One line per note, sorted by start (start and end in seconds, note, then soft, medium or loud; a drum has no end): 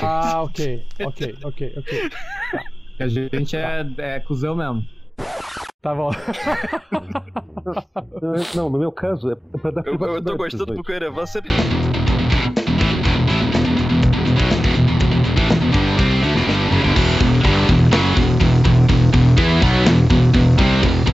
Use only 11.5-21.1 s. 11.58 11.69 E1 medium
11.58 11.70 E2 medium
11.58 11.70 B2 medium
11.58 snare loud
11.58 closed hi-hat medium
11.70 11.93 E1 medium
11.70 11.91 E2 medium
11.70 11.91 B2 medium
11.83 closed hi-hat medium
11.94 12.06 E1 medium
11.94 12.05 E2 medium
11.94 12.06 B2 medium
12.07 12.19 E1 medium
12.07 12.18 E2 medium
12.07 12.17 B2 medium
12.07 kick medium
12.07 closed hi-hat medium
12.19 12.31 E1 medium
12.19 12.29 E2 medium
12.19 12.30 B2 medium
12.30 12.43 E1 medium
12.30 12.42 E2 loud
12.30 12.43 B2 loud
12.30 kick loud
12.30 closed hi-hat medium
12.43 muted distorted electric guitar stroke medium
12.43 muted fingered electric bass stroke soft
12.56 snare loud
12.56 closed hi-hat medium
12.67 12.80 E1 medium
12.67 12.80 E2 medium
12.67 12.78 B2 medium
12.78 12.92 A1 medium
12.78 12.91 A2 medium
12.78 12.92 E3 loud
12.78 kick loud
12.78 closed hi-hat medium
12.91 13.04 E1 medium
12.91 13.02 E2 medium
12.91 13.03 B2 medium
13.03 13.17 E1 medium
13.03 13.14 E2 medium
13.03 13.14 B2 medium
13.03 kick medium
13.03 closed hi-hat medium
13.15 13.30 E1 medium
13.15 13.29 E2 medium
13.15 13.27 B2 medium
13.27 13.41 A1 loud
13.27 13.40 A2 medium
13.27 13.40 E3 loud
13.27 closed hi-hat medium
13.40 13.54 E1 medium
13.40 13.51 E2 medium
13.40 13.51 B2 medium
13.52 13.66 E1 medium
13.52 13.63 E2 medium
13.52 13.64 B2 medium
13.52 snare loud
13.52 closed hi-hat medium
13.65 13.79 E1 medium
13.65 13.75 E2 medium
13.65 13.76 B2 medium
13.76 13.90 E1 medium
13.76 13.88 E2 medium
13.76 13.89 B2 medium
13.76 closed hi-hat medium
13.89 14.14 E1 medium
13.89 14.10 E2 medium
13.89 14.10 B2 medium
14.03 kick loud
14.03 closed hi-hat medium
14.14 14.27 E1 medium
14.14 14.25 E2 medium
14.14 14.25 B2 medium
14.26 14.38 E1 medium
14.26 14.39 E2 medium
14.26 14.35 B2 medium
14.26 closed hi-hat medium
14.37 14.50 B1 medium
14.37 14.50 B2 medium
14.37 14.50 F#3 medium
14.37 kick loud
14.50 14.63 E1 medium
14.50 14.63 E2 medium
14.50 14.64 B2 medium
14.50 snare loud
14.50 closed hi-hat medium
14.64 14.76 E1 medium
14.64 14.74 E2 medium
14.64 14.74 B2 loud
14.64 kick medium
14.75 14.88 E1 medium
14.75 14.87 E2 medium
14.75 14.87 B2 medium
14.75 closed hi-hat medium
14.88 15.00 E1 medium
14.88 14.99 E2 medium
14.88 15.00 B2 medium
15.00 15.12 E1 medium
15.00 15.10 E2 medium
15.00 15.11 B2 medium
15.00 kick medium
15.00 closed hi-hat medium
15.11 15.25 E1 medium
15.11 15.23 E2 medium
15.11 15.23 B2 medium
15.24 15.37 E1 medium
15.24 15.37 E2 medium
15.24 15.36 B2 medium
15.24 closed hi-hat medium
15.36 15.49 A1 medium
15.36 15.48 A2 medium
15.36 15.48 E3 medium
15.36 kick loud
15.49 15.61 E1 medium
15.49 15.60 E2 medium
15.49 15.60 B2 medium
15.49 snare loud
15.49 closed hi-hat medium
15.61 15.73 E1 medium
15.61 15.71 E2 medium
15.61 15.72 B2 medium
15.72 15.97 G1 loud
15.72 15.96 G2 medium
15.72 15.96 D3 medium
15.72 15.96 G3 medium
15.72 kick loud
15.72 closed hi-hat medium
15.97 16.21 C2 medium
15.97 16.21 C3 medium
15.97 16.21 G3 medium
15.97 16.22 C4 loud
15.97 kick loud
15.97 closed hi-hat medium
16.22 16.34 D2 medium
16.22 16.34 D3 medium
16.22 16.34 A3 loud
16.22 closed hi-hat medium
16.34 16.46 E1 medium
16.34 16.46 E2 medium
16.34 16.46 B2 loud
16.34 snare soft
16.46 16.70 G1 medium
16.46 16.70 G2 medium
16.46 16.71 D3 loud
16.46 16.71 G3 medium
16.46 snare medium
16.71 16.82 F#1 medium
16.71 16.83 F#2 medium
16.71 16.83 C#3 loud
16.71 mid tom medium
16.83 16.94 G1 medium
16.83 16.94 G2 medium
16.83 16.94 D3 loud
16.83 floor tom medium
16.94 17.19 E1 loud
16.94 17.17 E2 loud
16.94 17.18 B2 medium
16.94 17.19 E3 loud
16.94 kick loud
16.94 crash loud
17.18 17.43 E1 medium
17.18 17.38 E2 medium
17.18 17.39 B2 medium
17.18 kick loud
17.18 open hi-hat medium
17.44 17.66 G1 loud
17.44 17.67 G2 loud
17.44 17.68 D3 loud
17.44 17.68 G3 loud
17.44 kick loud
17.44 open hi-hat loud
17.69 17.91 E1 medium
17.69 17.88 E2 medium
17.69 17.88 B2 medium
17.69 kick loud
17.69 open hi-hat medium
17.91 18.14 F#1 loud
17.91 18.15 F#2 medium
17.91 18.16 C#3 loud
17.91 18.16 F#3 loud
17.91 snare loud
17.91 open hi-hat medium
18.17 18.39 E1 medium
18.17 18.36 E2 medium
18.17 18.36 B2 medium
18.17 kick loud
18.17 open hi-hat medium
18.40 18.63 E1 medium
18.40 18.60 E2 medium
18.40 18.60 B2 medium
18.40 kick medium
18.40 open hi-hat medium
18.64 18.88 E1 medium
18.64 18.84 E2 medium
18.64 18.84 B2 medium
18.64 kick medium
18.64 open hi-hat medium
18.89 19.12 E1 medium
18.89 19.08 E2 medium
18.89 19.09 B2 medium
18.89 kick medium
18.89 open hi-hat medium
19.13 19.36 E1 medium
19.13 19.33 E2 medium
19.13 19.33 B2 medium
19.13 kick loud
19.13 open hi-hat medium
19.37 19.60 E2 loud
19.37 19.61 E3 loud
19.37 19.61 B3 loud
19.37 19.61 E4 loud
19.37 kick loud
19.37 open hi-hat medium
19.62 19.84 B1 loud
19.62 19.85 B2 medium
19.62 19.85 F#3 loud
19.62 19.86 B3 loud
19.62 kick loud
19.62 open hi-hat medium
19.86 20.08 E1 medium
19.86 20.05 E2 medium
19.86 20.05 B2 medium
19.86 snare loud
19.86 open hi-hat medium
20.10 20.33 E1 medium
20.10 20.29 E2 medium
20.10 20.29 B2 medium
20.10 kick loud
20.10 open hi-hat medium
20.33 20.57 E1 medium
20.33 20.53 E2 medium
20.33 20.53 B2 medium
20.33 kick loud
20.33 open hi-hat medium
20.58 20.81 C2 loud
20.58 20.82 C3 loud
20.58 20.82 G3 loud
20.58 20.82 C4 loud
20.58 kick loud
20.58 open hi-hat medium
20.82 21.05 E1 medium
20.82 21.02 E2 medium
20.82 21.02 B2 medium
20.82 kick medium
20.82 crash loud
21.06 21.13 E1 medium
21.06 21.13 E2 medium
21.06 21.13 B2 medium
21.06 kick medium
21.06 open hi-hat medium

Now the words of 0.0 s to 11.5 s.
Ah, ok, ok, ok, ok. Tá. A gente é, é cuzão mesmo. Tá bom. Não, no meu caso, é pra dar Eu, eu tô gostando porque o Erevan sempre